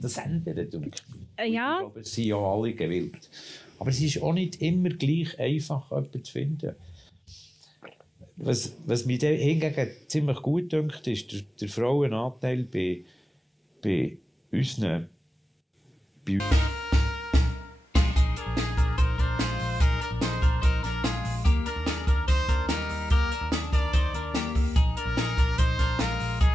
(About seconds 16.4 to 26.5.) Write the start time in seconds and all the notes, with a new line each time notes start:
Already playing: G#3 F4 C5
16.51 G#1 D#4 A#4, kick, snare, crash
16.92 G#1, kick, snare
17.33 A#1, kick, snare
17.95 A#1 G#3 F4, kick, snare, crash
18.16 A#1 D#4 G#4, kick, closed hi-hat
18.36 D4 G#4 A#4, closed hi-hat
18.46 A#1
18.57 A#1 D#4 G#4, snare, closed hi-hat
18.77 A#1 D4 A#4, kick, closed hi-hat
18.98 A#1 D#4 A#4 C5, kick, closed hi-hat
19.18 A#1 D4 A#4 C5, kick, closed hi-hat
19.39 A#1 G#3 F4, snare, closed hi-hat
19.59 A#1, open hi-hat
19.80 A#1 D#4 G#4 A#4, kick, closed hi-hat
20.01 D4 A#4, closed hi-hat
20.11 A#1
20.21 A#1 D#4 G#4 C5, snare, closed hi-hat
20.42 A#1 D4 A#4, kick, closed hi-hat
20.62 A#1 D#4 A#4 C5, kick, closed hi-hat
20.83 A#1 D4 A#4, snare, closed hi-hat
21.03 A#1 G#3 F4 G#4, snare, closed hi-hat
21.24 A#1, open hi-hat
21.45 D#2 A#3 G4, kick, closed hi-hat
21.66 D4 A#4, closed hi-hat
21.76 D#2
21.86 D#2 D4 G#4, snare, closed hi-hat
22.07 D#2 D4 A#4, kick, closed hi-hat
22.28 D#2 D#4 C5, kick, closed hi-hat
22.49 D#2 D4 A#4, kick, closed hi-hat
22.69 D#2 G3 D#4 A#4, snare, closed hi-hat
22.90 D#2, open hi-hat
23.10 D#2 A#3 G4 A#4, kick, closed hi-hat
23.32 D4 A#4, closed hi-hat
23.41 D#2
23.52 D#2 D4 G#4, snare, closed hi-hat
23.73 D#2 D4 A#4 D5, kick, closed hi-hat
23.93 D#2 D#4 C5, kick, closed hi-hat
24.14 D#2 D4 A#4, closed hi-hat
24.34 D#2 A#3 G4, snare, closed hi-hat
24.55 D#2, kick, open hi-hat
24.76 A#1 D#4 G#4, kick, closed hi-hat
24.97 D4 A#4, closed hi-hat
25.05 A#1
25.17 A#1 D#4 G#4, snare, closed hi-hat
25.37 A#1 D4 A#4, kick, closed hi-hat
25.58 A#1 D#4 C5, kick, closed hi-hat
25.79 A#1 D4 A#4, kick, snare, closed hi-hat
25.99 A#1 G#3 F4 A#4, snare, closed hi-hat
26.20 A#1, open hi-hat
26.41 A#1 D#4 G#4, kick, closed hi-hat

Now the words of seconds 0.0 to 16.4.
das ändern, äh, ja. Ich glaube, es sind ja alle gewillt. Aber es ist auch nicht immer gleich einfach, jemanden zu finden. Was, was mir hingegen ziemlich gut dünkt, ist der, der Frauenanteil bei, bei, unseren, bei